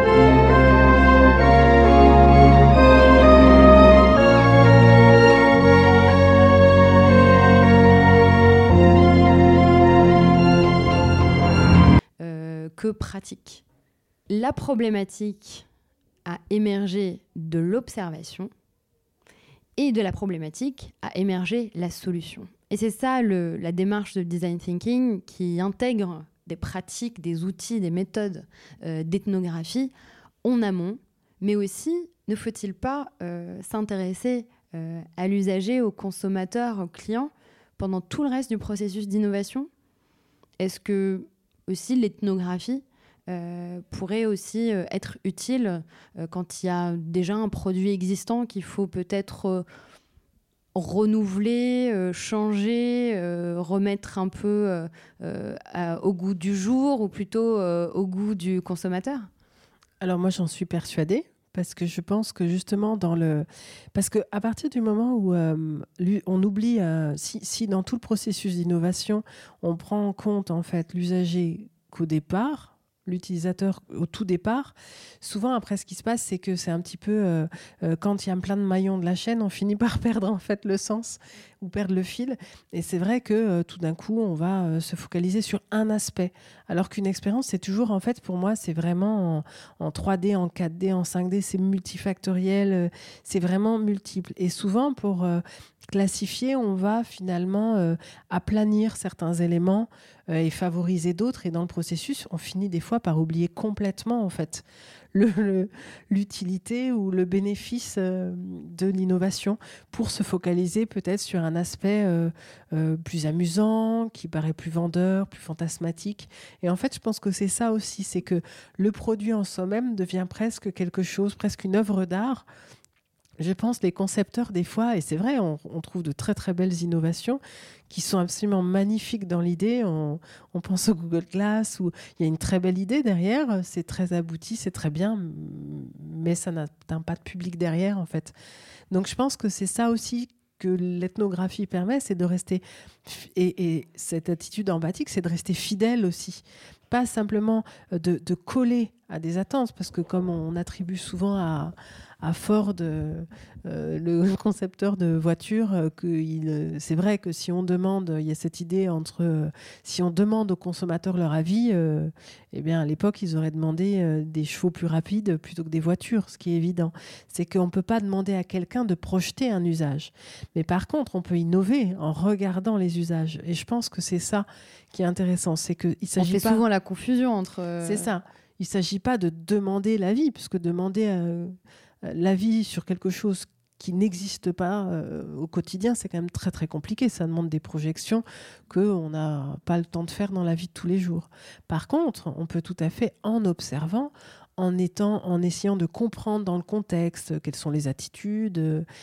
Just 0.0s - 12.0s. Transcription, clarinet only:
X:1
M:6/8
L:1/8
Q:3/8=42
K:Fphr
V:1 name="Clarinet"
=A c2 B _A z | c e2 d B2 | B d2 c B2 | F4- F z |]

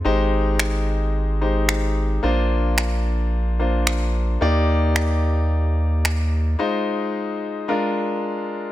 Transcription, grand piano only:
X:1
M:4/4
L:1/8
Q:1/4=110
K:Eb
V:1 name="Grand piano"
[A,EGc]4- [A,EGc] [A,EGc]3 | [B,DFc]4- [B,DFc] [B,DFc]3 | [B,EGd]8 | [A,EFc]4 [A,DFB]4 |]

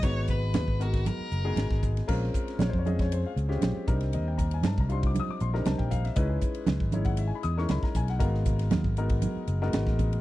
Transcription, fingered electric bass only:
X:1
M:4/4
L:1/16
Q:1/4=118
K:Ab
V:1 name="Fingered electric bass" clef=bass
A,,,4 E,, A,,,4 z _G,,,2 A,,, A,,,3 | B,,,2 z2 B,,, F,,4- F,, D,,2 B,,, z C,,2 | E,,4 G,, C,,4 z B,,,2 C,, B,,,3 | D,,2 z2 D,, A,,,4- A,,, _F,,2 D,, z _C,,2 |
A,,,4 E,, A,,,4 z _G,,,2 A,,, =A,,,3 |]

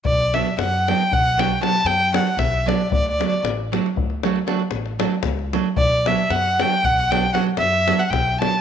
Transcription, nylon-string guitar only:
X:1
M:11/8
L:1/8
Q:1/4=115
K:Bm
V:1 name="Nylon-string guitar"
z [F,B,DF] z [F,B,DF] z [F,B,DF] [F,B,DF] z [F,B,DF] z [F,B,DF] | z [F,A,DF] z [F,A,DF] z [F,A,DF] [F,A,DF] z [F,A,DF] z [F,A,DF] | z [F,B,DF] z [F,B,DF] z [F,B,DF] [F,B,DF] z [F,B,DF] z [F,B,DF] |]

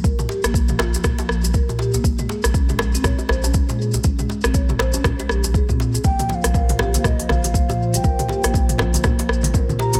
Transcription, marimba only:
X:1
M:4/4
L:1/16
Q:"Swing 16ths" 1/4=120
K:Bbdor
V:1 name="Marimba"
B z G B, z F, F z B, F, z G, B z G B, | z A, A z D A, z C d z c D z A, A z | D A, z C d z c D z A, G z A C z A | B, F, z G, B z G B, z F, F z B, F, z G, |
B z G B, z F, F z B, F, z G, B z G B, |]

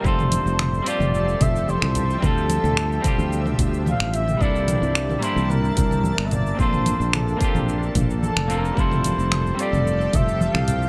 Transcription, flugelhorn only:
X:1
M:4/4
L:1/16
Q:1/4=110
K:F
V:1 name="Flugelhorn"
c6 d4 e2 c4 | A8- A2 z2 f2 e2 | d6 c2 B4- B3/2 e/2 d2 | c4 A4 z4 A2 B2 |
c6 d4 e2 f4 |]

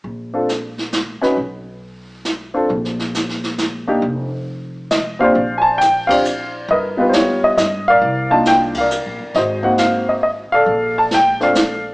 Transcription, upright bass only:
X:1
M:3/4
L:1/8
Q:"Swing" 1/4=136
K:Bb
V:1 name="Upright bass" clef=bass
B,,,4- B,,, z | =B,,,6 | B,,,4- B,,, _G,,, | F,,,6 |
B,,,6 | G,,,4 G,,2 | C,,4- (3C,, B,,, G,,, | _A,,,4- A,,, z |
B,,,6 |]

